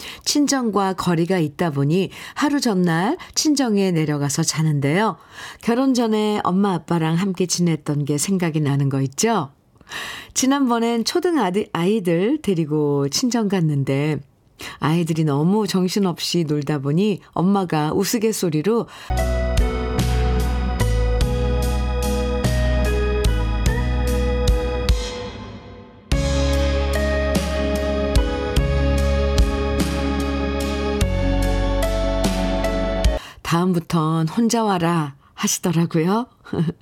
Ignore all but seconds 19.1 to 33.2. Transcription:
Already playing: B1 F#3 B3 F#4 B4 F#5 D#6
19.15 F#3 B3 F#4 A4 E5, closed hi-hat
19.57 F#3 B3 F#4 A4, kick, closed hi-hat
19.98 B1 B2 D#3 F#3 B3 F#4 A4, snare, closed hi-hat
20.39 F#3 B3 F#4 A4, closed hi-hat
20.79 A1 F#3 B3 F#4 A4 B4, closed hi-hat
21.20 B1 B2 D#3 G#3 B3 D#4 G#4 B4 D#5 G#5, kick, closed hi-hat
21.61 G#3 B3 D#4 G#4, closed hi-hat
22.03 G#3 B3 D#4 G#4, closed hi-hat
22.43 B1 B2 D#3 G#3 B3 D#4 G#4 D#5, snare, closed hi-hat
22.85 G#3 B3 D#4 G#4, closed hi-hat
23.24 A1 G#3 B3 D#4 G#4 B4, kick, closed hi-hat
23.66 B1 B2 D#3 G#3 B3 D#4 G#4 B4, kick, closed hi-hat
24.06 G#3 B3 D#4 G#4, closed hi-hat
24.48 G#3 B3 D#4 G#4, kick, closed hi-hat
24.89 kick, crash
26.11 C#2 C#3 E3 G#3 C#4 D#4 G#4 C#5 D#5 G#5 D#6, kick, crash
26.32 G#3 C#4 D#4 G#4
26.52 G#3 C#4 D#4 G#4, ride
26.73 G#4
26.93 G#3 C#4 D#4 G#4 D#5, ride
27.13 G#4
27.33 C#3 E3 G#3 C#4 D#4 G#4 D#5, snare, ride
27.53 G#3 C#4 D#4 G#4
27.74 G#3 C#4 D#4 G#4, ride
27.94 G#4
28.14 G#3 C#4 D#4 G#4 B4, kick, ride
28.34 G#4
28.55 C#2 C#3 E3 G#3 C#4 D#4 G#4 C#5, kick, ride
28.75 G#3 C#4 D#4 G#4
28.95 G#3 C#4 D#4 G#4, ride
29.16 G#4
29.36 G#3 C#4 D#4 G#4, kick, snare, ride
29.57 G#4
29.78 C#3 E3 G#3 C#4 D#4 G#4, snare, ride
29.99 G#3 C#4 D#4 G#4
30.19 G#3 C#4 D#4 G#4, ride
30.40 G#4
30.60 G#3 C#4 D#4 G#4, ride
30.82 G#4
31.01 F#1 F#3 C#4 E4 A4 C#5 F#5 A5, kick, ride
31.22 C#4 E4 A4
31.41 F#3 C#4 E4 A4, ride
31.63 C#4
31.82 F#3 C#4 E4 A4 E5, ride
32.03 C#4
32.23 F#3 C#4 E4 A4, snare, ride
32.44 C#4 E4 A4
32.64 F#3 C#4 E4 A4 E5, ride
32.85 C#4
33.04 F#3 C#4 E4 A4 D#5, kick, ride

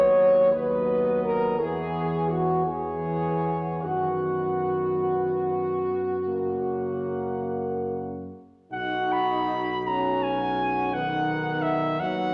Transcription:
Already playing: D#2 F#3 B3 C#5 D#5
0.52 F#3 B3 B4 D#5
1.23 A#4
1.58 E2 E3 B3 G#4 C#5
2.29 F#4
2.65 E3 B3 G#4 C#5
3.82 F#2 D#3 B3 F#4 F#5
6.24 C#3 A#3 F#5
8.72 B1 D#4 F#4 F#5
9.12 B5
9.86 C#4 F#4 A#5
10.23 G#5
10.92 D#3 B3 D#4 F#5
11.62 E5
12.00 D#2 F#3 B3 D#4 F#5

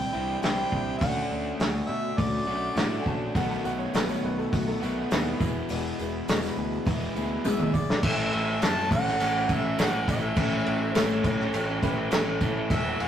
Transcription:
Already playing: C3 E3 G3 C4 D4 E4 G5
0.13 C2 C3 E3 G3 C4 D4 E4
0.42 C2 C3 E3 G3 C4 D4 E4 G5, snare, open hi-hat
0.71 C2 G3 D4 E4, kick
0.98 D2 D3 A3 C#4 F#5, kick, open hi-hat
1.02 A3 D4 F#4
1.30 D2 A3 C#4 F#4
1.59 D2 D3 A3 F#4, snare, open hi-hat
1.86 B2 E5
2.18 D2 D3 A3 C#4 F#4 D5, kick, open hi-hat
2.47 B1 D3 A3 C#4 D4 F#4
2.76 A2 D3 A3 C#4 D4 F#4, snare, open hi-hat
3.02 A#1 G#5, kick
3.06 A3 C#4 F#4 A5
3.34 B1 B2 D#3 A3 B3 F#4 F#5, kick, open hi-hat, tambourine
3.50 A5, tambourine
3.64 B1 A3 B3 F#4 F#5, tambourine
3.79 C#5, tambourine
3.94 B1 B2 D#3 A3 B3 F#4 B4, snare, open hi-hat, tambourine
4.09 C#5, tambourine
4.24 B1 B4, tambourine
4.38 A4, tambourine
4.52 B1 D#3 A3 B3 F#4, kick, open hi-hat
4.68 A4, tambourine
4.80 B1 B2 D#3 A3 B3 F#4, tambourine
5.10 D#2 B2 D#3 A3 B3 E4 F#4, snare, open hi-hat, tambourine
5.26 tambourine
5.39 E1 E2 B2 E3 G#3 B3 E4, kick, tambourine
5.69 E1 E2 B2 E3 G#3 B3 E4, open hi-hat
5.99 E1 E3 G#3 B3 E4, tambourine
6.28 E1 E2 B2 E3 G#3 B3 E4, snare, open hi-hat, tambourine
6.43 snare, tambourine
6.57 D2, tambourine
6.73 tambourine
6.85 E1 E2 B2 E3 G#3 B3 E4, kick, open hi-hat, tambourine
7.02 tambourine
7.15 D2 E2 B2 E3 G#3 B3 E4, tambourine
7.44 B1 E2 B2 E3 G#3 B3 E4 E5, high tom, tambourine
7.60 mid tom
7.73 B1 E3 G#3 B3 E4 D5, kick, tambourine
7.89 snare, tambourine
8.03 A1 A2 E3 A3 C#4 E4 A4 E5, kick, crash, tambourine
8.17 A3 C#4 A4
8.31 A1 E3 A3 C#4 A4 E5, crash
8.61 F#2 A2 E3 A3 C#4 E4 A4 A5, snare, tambourine, crash
8.91 A1 A3 C#4 E4 F#5, muted overdriven electric guitar stroke, kick, tambourine, crash
9.05 A3 C#4 A4, snare
9.20 A1 E3 A3 C#4 E4, tambourine, crash
9.34 A3 C#4 A4
9.49 A1 E3 A3 C#4 E4 A4, kick, tambourine, crash
9.53 E5
9.77 A1 A2 E3 A3 C#4 E4 A4, snare, tambourine, crash
9.81 F#5
9.92 A3 C#4 A4
10.07 A1 E3 A3 C#4 A4 E5, kick, tambourine, crash
10.22 A3 C#4 A4
10.36 A1 A2 E3 A3 C#4 E4 A4, kick, tambourine, crash
10.51 A3 C#4 A4
10.65 A1 E3 A3 C#4 A4, crash
10.91 A2 C5
10.95 A1 E3 A3 C#4 E4 A4 C#5, snare, tambourine, crash
11.24 A1 A3 C#4 E4 A4 C#5, muted overdriven electric guitar stroke, kick, tambourine, crash
11.39 A3 C#4 A4, snare
11.53 A1 E3 A3 C#4 E4 A4 C#5, tambourine, crash
11.68 A3 C#4 A4
11.82 A1 E3 A3 C#4 E4 G4 A4 B4, kick, tambourine, crash
12.11 A1 A2 E3 A3 C#4 E4 A4, snare, tambourine, crash
12.26 A3 C#4 A4
12.40 E3 A3 C#4 A4, kick, tambourine, crash
12.55 A3 C#4 A4
12.70 E1 E2 B2 E3 A3 B3 E4 A4 E5, kick, tambourine, crash
12.84 E3 A3 B3 A4
12.98 E1 E3 A3 B3 A4, crash
13.03 F#5

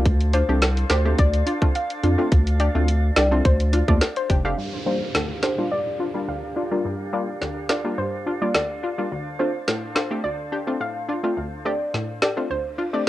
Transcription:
0.05 D2 D4 A4 C5 F5, kick, closed hi-hat
0.21 closed hi-hat
0.33 D4 F4 C5, closed hi-hat
0.49 C2 A3 C4 D4 G4
0.62 snare, closed hi-hat
0.77 closed hi-hat
0.90 D2 D4 G4 C5, snare, closed hi-hat
1.05 A3 C4 D4 G4
1.19 D2 D5, kick, closed hi-hat
1.34 closed hi-hat
1.47 D4 F4, closed hi-hat
1.62 A3 C4 D4 F4, kick
1.75 F5, closed hi-hat
1.90 closed hi-hat
2.03 F2 D4 F4, closed hi-hat
2.18 A3 C4 D4 F4
2.32 D2 D5, kick, closed hi-hat
2.47 closed hi-hat
2.60 D4 G4 D5, closed hi-hat
2.75 D2 A3 C4 D4 F4
2.88 closed hi-hat
3.16 C2 D4 G4 D5, snare, closed hi-hat
3.31 A3 C4 D4 F4
3.45 D2 C5, kick, closed hi-hat
3.60 closed hi-hat
3.73 D4 F4, closed hi-hat
3.88 D#2 A3 C4 D4 F4 D5, kick
4.01 snare, closed hi-hat
4.16 C5, closed hi-hat
4.30 F1 D4 G4, kick, closed hi-hat
4.45 A3 C4 D4 G4 F5
4.58 G2 D4 G4 A#4 F5, downlifter
4.86 G3 A#3 D4 F4 C5
5.15 D2, snare
5.43 D4 G4 C5, snare
5.58 G3 A#3 D4 F4
5.71 G2 D5
6.00 D4 F4
6.14 G3 A#3 D4 F4
6.28 D2 F5
6.56 D4 F4
6.71 G3 A#3 D4 F4
6.85 G2
7.13 G3 A#3 D4 F4 D5
7.41 D2, snare
7.69 D4 F4 D5, snare
7.85 G3 A#3 D4 F4
7.98 G2 C5
8.26 D4 F4
8.42 G3 A#3 D4 F4 D5
8.54 D2 D5, snare
8.83 D4 F4
8.98 G3 A#3 D4 F4
9.12 D2 A4 C5
9.39 A3 C4 D4 F4 C5
9.68 A2, snare
9.95 D4 F4 C5, snare
10.11 A3 C4 D4 G4
10.24 D2 D5
10.52 D4 G4
10.67 A3 C4 D4 F4
10.80 A2 F5
11.09 D4 F4
11.23 A3 C4 D4 F4
11.37 D2
11.65 A3 C4 D4 G4 D5
11.94 A2, snare
12.22 D4 G4 D5, snare
12.37 A3 C4 D4 F4
12.50 D2 C5, reverse cymbal
12.78 D4 F4
12.93 A3 C4 D4 G4 D5

